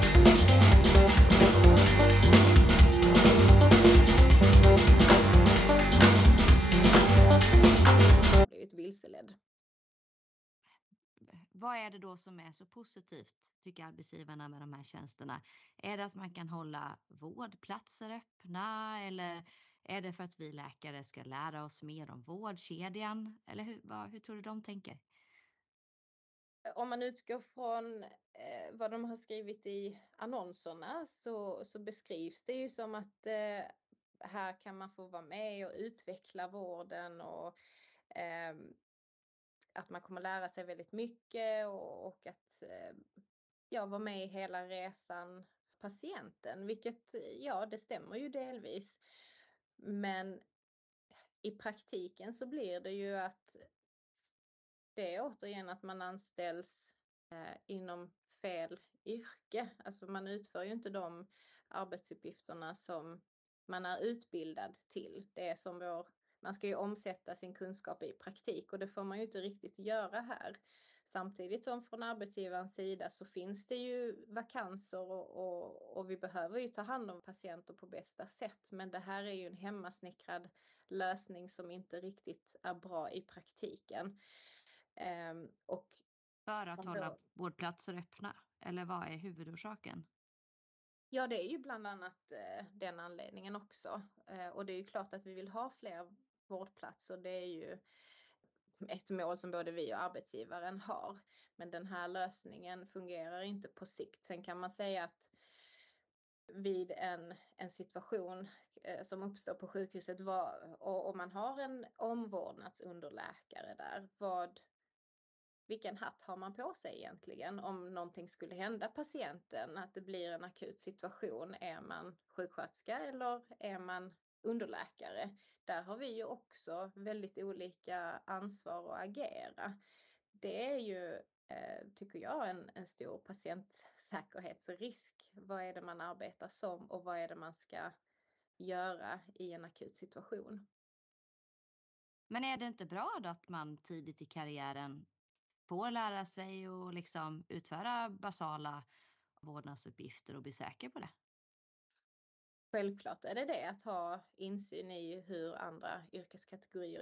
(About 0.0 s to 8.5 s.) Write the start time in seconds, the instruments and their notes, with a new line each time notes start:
Already playing: ambient pad G3 F4 A#4
0.02 detuned saw bass G1, ride, tambourine
0.15 reed electric piano F4, kick, tambourine
0.25 snare, ride
0.38 detuned saw bass G2, tambourine
0.48 reed electric piano C4, ride, tambourine
0.61 snare, tambourine
0.71 detuned saw bass D1, reed electric piano G3, kick, ride
0.84 snare, tambourine
0.95 reed electric piano G3, kick, ride, tambourine
1.07 snare, tambourine
1.17 detuned saw bass G1, kick, ride
1.30 snare, tambourine, low conga
1.40 reed electric piano G3, snare, ride, tambourine
1.53 detuned saw bass G2, tambourine
1.63 reed electric piano F3, kick, ride
1.76 reed electric piano G3, snare, tambourine
1.86 detuned saw bass G1, ride, tambourine
1.99 reed electric piano D4, tambourine
2.09 ride
2.23 detuned saw bass G2, reed electric piano G3, tambourine, high conga
2.33 snare, ride, tambourine
2.46 snare, tambourine
2.56 detuned saw bass D1, kick, ride, high conga
2.69 snare, tambourine
2.78 kick, ride, tambourine
2.92 tambourine
3.02 detuned saw bass G1, reed electric piano F3, ride
3.15 snare, tambourine, high conga, low conga
3.25 reed electric piano G3, snare, ride, tambourine
3.38 detuned saw bass G2, snare, tambourine, high conga
3.48 reed electric piano G3, kick, ride
3.61 reed electric piano D4, tambourine
3.71 detuned saw bass G1, snare, ride, tambourine
3.84 reed electric piano F4, snare, ride, tambourine
3.94 kick, ride
4.07 detuned saw bass F1, snare, tambourine
4.17 reed electric piano C4, kick, ride, tambourine
4.30 kick, ride, tambourine
4.41 detuned saw bass G2, reed electric piano G3, snare
4.53 kick, ride, tambourine
4.63 reed electric piano G3, ambient pad G4 A4, kick, ride, tambourine
4.76 snare, tambourine
4.87 detuned saw bass G1, kick, ride
4.99 snare, tambourine, low conga
5.10 reed electric piano G3, snare, clap, ride, tambourine
5.23 detuned saw bass G2, tambourine
5.33 reed electric piano F3, kick, ride
5.46 reed electric piano G3, snare, tambourine
5.56 detuned saw bass G1, ride, tambourine
5.69 reed electric piano D4, tambourine
5.79 ride
5.92 detuned saw bass G2, reed electric piano G3, tambourine, high conga
6.02 snare, clap, ride, tambourine
6.15 snare, tambourine
6.25 detuned saw bass D1, kick, ride, high conga
6.38 snare, tambourine
6.48 kick, ride, tambourine
6.61 tambourine
6.72 detuned saw bass G1, reed electric piano F3, ride
6.84 snare, tambourine, high conga, low conga
6.94 reed electric piano G3, snare, clap, ride, tambourine
7.07 detuned saw bass G2, snare, tambourine, high conga
7.17 reed electric piano G3, kick, ride
7.30 reed electric piano D4, tambourine, high bongo
7.41 detuned saw bass G1, ride, tambourine
7.53 reed electric piano F4, kick, tambourine
7.64 snare, ride
7.76 detuned saw bass G2, tambourine
7.86 reed electric piano C4, clap, ride, tambourine
7.99 snare, tambourine
8.09 detuned saw bass D1, reed electric piano G3, kick, ride
8.22 snare, tambourine
8.33 reed electric piano G3, kick, ride, tambourine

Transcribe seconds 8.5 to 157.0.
blivit vilseledd. Vad är det då som är så positivt tycker arbetsgivarna med de här tjänsterna? Är det att man kan hålla vårdplatser öppna eller är det för att vi läkare ska lära oss mer om vårdkedjan? Eller hur, vad, hur tror du de tänker? Om man utgår från eh, vad de har skrivit i annonserna så, så beskrivs det ju som att eh, här kan man få vara med och utveckla vården och eh, att man kommer lära sig väldigt mycket och, och att eh, ja, vara med i hela resan för patienten, vilket ja, det stämmer ju delvis. Men i praktiken så blir det ju att det är återigen att man anställs eh, inom fel yrke. Alltså man utför ju inte de arbetsuppgifterna som man är utbildad till. Det som vår, man ska ju omsätta sin kunskap i praktik och det får man ju inte riktigt göra här. Samtidigt som från arbetsgivarens sida så finns det ju vakanser och, och, och vi behöver ju ta hand om patienter på bästa sätt. Men det här är ju en hemmasnickrad lösning som inte riktigt är bra i praktiken. Um, och för att hålla vårdplatser öppna? Eller vad är huvudorsaken? Ja, det är ju bland annat eh, den anledningen också. Eh, och det är ju klart att vi vill ha fler vårdplatser. Det är ju ett mål som både vi och arbetsgivaren har. Men den här lösningen fungerar inte på sikt. Sen kan man säga att vid en, en situation eh, som uppstår på sjukhuset var, och, och man har en omvårdnadsunderläkare där, vad vilken hatt har man på sig egentligen om någonting skulle hända patienten, att det blir en akut situation. Är man sjuksköterska eller är man underläkare? Där har vi ju också väldigt olika ansvar att agera. Det är ju, eh, tycker jag, en, en stor patientsäkerhetsrisk. Vad är det man arbetar som och vad är det man ska göra i en akut situation? Men är det inte bra då att man tidigt i karriären får lära sig och liksom utföra basala vårdnadsuppgifter och bli säker på det? Självklart är det det att ha insyn i hur andra yrkeskategorier